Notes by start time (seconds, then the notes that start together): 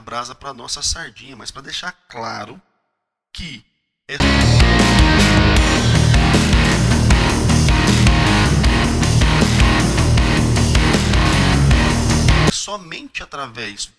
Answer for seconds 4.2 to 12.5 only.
4.21 C#2 C#3 G#3 C#4, crash
4.41 D#1 D#2 A#2, crash
4.60 A#1 A#2 F3 A#3, kick, crash
4.79 snare, crash
4.97 D#2 D#3 A#3 D#4, kick, crash
5.16 G#1 G#2 D#3 G#3, snare
5.37 floor tom
5.56 D#1 D#2 A#2 D#3, kick, crash
5.75 D#1 D#2 A#2, open hi-hat
5.94 D#1 D#2 A#2, open hi-hat
6.14 D#1 D#2 A#2 D#3, kick, open hi-hat
6.33 D#1 D#2 A#2, snare, open hi-hat
6.52 D#2 A#2 D#3, kick, open hi-hat
6.64 snare
6.72 A#1 D#2 A#2, open hi-hat
6.91 D#1 D#2 A#2, open hi-hat
7.09 D#1 D#2 A#2 D#3, kick, open hi-hat
7.29 D#1 D#2 A#2, open hi-hat
7.48 D#1 D#2 A#2, open hi-hat
7.68 D#1 D#2 A#2 D#3, kick, open hi-hat
7.87 D#1 D#2 A#2, snare, open hi-hat
8.06 D#1 D#2 A#2 D#3, kick, open hi-hat
8.25 G#1 G#2 D#3 G#3, open hi-hat
8.43 C#2 G#2 D#3, open hi-hat
8.64 D#1 D#2 A#2 D#3, kick, open hi-hat
8.83 D#1 D#2 A#2, open hi-hat
9.01 D#1 D#2 A#2, open hi-hat
9.21 D#2 A#2 D#3, kick, open hi-hat
9.40 D#1 D#2 A#2, snare, open hi-hat
9.60 D#2 A#2 D#3, kick, open hi-hat
9.78 A#1 D#2 A#2, open hi-hat
9.98 D#1 D#2 A#2, open hi-hat
10.17 D#1 D#2 A#2 D#3, kick, open hi-hat
10.36 D#1 D#2 A#2, open hi-hat
10.56 D#1 D#2 A#2, open hi-hat
10.75 D#1 D#2 A#2 D#3, kick, open hi-hat
10.93 D#1 D#2 A#2, snare, open hi-hat
11.13 F1 D#2 A#2 D#3, kick, open hi-hat
11.25 snare
11.32 F#1 F#2 C#3 F#3, open hi-hat
11.52 C#2 F#2 C#3, open hi-hat
11.71 D#1 D#2 A#2 D#3, kick, open hi-hat
11.89 D#1 D#2 A#2, open hi-hat
12.09 D#1 D#2 A#2, open hi-hat
12.28 D#1 D#2 A#2 D#3, kick, open hi-hat